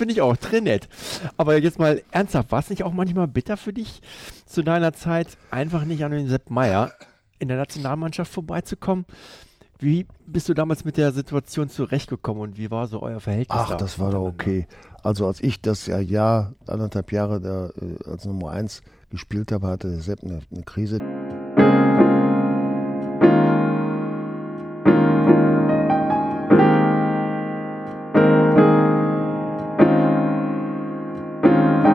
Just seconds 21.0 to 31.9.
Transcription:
21.00 21.25 C#3 medium
21.00 21.25 G#3 medium
21.00 21.26 A#3 medium
21.00 21.26 C4 medium
21.00 21.26 F4 medium
21.57 21.90 C#3 medium
21.57 21.91 G#3 medium
21.57 21.91 A#3 medium
21.57 21.91 C4 medium
21.57 21.92 G#4 loud
21.98 22.97 C#3 medium
21.98 22.98 G#3 medium
21.98 22.98 A#3 medium
21.98 22.98 C4 medium
21.98 22.99 F4 medium
23.21 24.54 D#3 medium
23.21 24.54 G#3 medium
23.21 24.54 A#3 medium
23.21 24.55 C#4 medium
23.21 24.55 F4 loud
24.85 25.19 D#3 medium
24.85 25.19 G#3 medium
24.85 25.20 A#3 medium
24.85 25.20 C#4 medium
24.85 25.20 F4 loud
25.27 26.26 D#3 medium
25.27 26.26 G#3 medium
25.27 26.27 A#3 medium
25.27 26.27 C#4 medium
25.27 26.27 F4 medium
25.69 25.88 D#5 medium
25.90 26.09 G5 medium
26.10 26.48 G#5 medium
26.50 27.83 D#3 medium
26.50 27.83 G#3 medium
26.50 27.83 A#3 medium
26.50 27.83 C4 medium
26.50 26.58 F4 medium
26.59 27.87 G4 loud
28.14 28.48 D#3 medium
28.14 28.48 G#3 medium
28.14 28.48 A#3 medium
28.14 28.49 C4 medium
28.14 28.49 A#4 loud
28.55 29.55 D#3 medium
28.55 29.55 G#3 medium
28.55 29.56 A#3 medium
28.55 29.56 C4 medium
28.55 29.56 G#4 medium
29.79 31.11 D#3 medium
29.79 31.11 G#3 medium
29.79 31.12 C4 medium
29.79 31.12 C#4 medium
29.79 31.13 F4 loud
31.43 31.77 D#3 medium
31.43 31.77 G#3 medium
31.43 31.77 C4 medium
31.43 31.78 C#4 medium
31.43 31.78 F4 loud
31.84 31.94 D#3 medium
31.84 31.94 G#3 medium
31.84 31.94 C4 medium
31.84 31.94 C#4 medium
31.84 31.94 D#4 medium
31.84 31.94 G5 medium

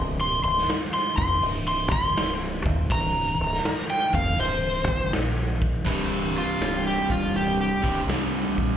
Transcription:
0.00 0.41 C1 loud
0.21 0.43 C6 loud
0.43 0.66 C1 medium
0.43 0.68 C6 loud
0.58 snare soft
0.68 muted fingered electric bass stroke soft
0.68 snare loud
0.68 open hi-hat medium
0.94 1.17 C6 loud
1.18 1.41 F1 loud
1.18 1.42 C6 loud
1.18 kick medium
1.42 1.88 C1 medium
1.42 open hi-hat medium
1.68 1.91 C6 medium
1.91 2.14 F#1 medium
1.91 2.32 C6 loud
1.91 kick medium
2.16 2.62 C1 medium
2.16 snare loud
2.16 open hi-hat medium
2.65 2.88 D#1 loud
2.65 kick medium
2.90 3.36 C1 loud
2.90 3.86 A#5 loud
2.90 kick loud
2.90 open hi-hat medium
3.40 3.62 C1 medium
3.53 snare soft
3.64 muted fingered electric bass stroke soft
3.64 snare loud
3.64 open hi-hat medium
3.90 4.13 G5 loud
4.14 4.36 F1 medium
4.14 4.38 F5 medium
4.14 kick medium
4.38 4.84 C1 medium
4.38 5.11 C5 loud
4.38 open hi-hat medium
4.88 5.10 F#1 loud
4.88 kick loud
5.12 5.82 A#1 loud
5.12 snare loud
5.12 open hi-hat medium
5.62 kick medium
5.85 6.42 C1 medium
5.85 7.80 C2 medium
5.85 7.81 G2 medium
5.85 7.81 C3 loud
5.85 kick loud
5.85 crash loud
6.38 6.84 F4 medium
6.60 6.98 C1 medium
6.60 snare loud
6.60 open hi-hat medium
6.87 7.09 G4 medium
7.10 7.28 C1 medium
7.10 7.34 F4 medium
7.10 kick medium
7.34 7.71 C1 medium
7.34 7.59 G4 medium
7.34 open hi-hat medium
7.61 8.00 G4 medium
7.82 8.02 C1 medium
7.82 8.06 C2 medium
7.82 8.07 G2 medium
7.82 8.06 C3 medium
7.82 kick medium
8.07 8.45 C2 medium
8.07 8.77 C2 medium
8.07 8.77 G2 medium
8.07 8.77 C3 medium
8.07 snare loud
8.07 open hi-hat medium
8.57 8.77 A#1 medium
8.57 kick medium

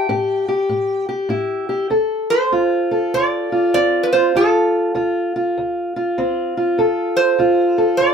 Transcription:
0.00 1.06 G5 loud
0.09 0.66 A2 medium
0.09 0.47 G4 medium
0.48 1.07 G4 medium
0.69 1.26 A2 medium
1.09 1.68 G4 medium
1.29 1.86 A2 medium
1.29 1.89 E4 medium
1.69 1.89 G4 medium
1.90 2.47 D2 medium
1.90 2.91 A4 medium
2.30 3.16 C5 loud
2.52 3.09 D2 medium
2.52 3.52 F4 medium
2.91 6.41 A4 medium
3.14 3.70 D2 medium
3.14 3.73 D5 medium
3.52 4.13 F4 medium
3.74 4.30 D2 medium
3.74 4.38 C4 medium
3.74 4.05 D5 medium
4.03 4.13 B4 medium
4.13 4.35 F4 medium
4.13 4.35 C5 medium
4.35 4.91 D2 medium
4.35 4.95 F4 medium
4.35 6.14 A4 medium
4.95 5.52 D2 medium
4.95 5.35 F4 medium
5.36 5.96 F4 medium
5.58 6.13 D2 medium
5.96 6.57 F4 medium
6.18 6.74 D2 medium
6.18 6.81 C4 medium
6.57 7.39 F4 medium
6.78 7.34 D2 medium
6.78 7.78 A4 medium
7.17 7.97 C5 medium
7.39 7.95 D2 medium
7.39 8.14 F4 medium
7.78 8.14 A4 medium
7.97 8.14 D2 medium
7.97 8.14 D5 medium

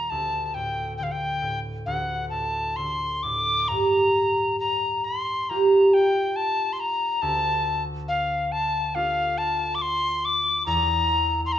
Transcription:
0.00 0.15 D#2 medium
0.00 0.15 D#3 soft
0.00 0.61 A#3 soft
0.00 0.11 A#5 medium
0.10 1.86 D2 soft
0.10 0.46 A5 medium
0.46 0.56 A5 soft
0.54 1.02 A2 soft
0.54 0.97 G5 medium
0.97 1.46 D3 soft
0.97 1.05 G5 medium
1.03 1.13 F5 medium
1.12 1.60 G5 medium
1.42 1.90 A2 soft
1.86 3.74 D2 soft
1.86 2.28 F#5 medium
2.30 2.82 A2 soft
2.30 2.78 A5 medium
2.76 3.29 D3 soft
2.76 3.24 C6 medium
3.23 3.74 A2 soft
3.23 3.70 D6 medium
3.68 7.28 G2 soft
3.68 4.59 A#5 medium
4.60 5.06 A#5 medium
5.05 5.51 C6 medium
5.49 8.71 A#3 soft
5.49 8.03 F4 soft
5.49 7.86 G4 soft
5.49 5.95 A#5 medium
5.94 6.38 G5 medium
6.36 6.74 A5 medium
6.73 6.81 C6 medium
6.80 7.23 A#5 medium
7.22 10.72 D2 medium
7.22 7.83 A5 medium
8.08 8.53 F5 medium
8.52 8.96 A5 medium
8.95 11.58 A3 soft
8.95 11.58 D4 soft
8.95 10.73 F4 soft
8.95 9.39 F5 medium
9.38 9.76 A5 medium
9.75 9.83 D6 medium
9.82 10.27 C6 medium
10.25 10.66 D6 medium
10.66 11.58 E2 medium
10.66 11.41 A#5 medium
11.46 11.54 C6 medium
11.52 11.58 A#5 medium

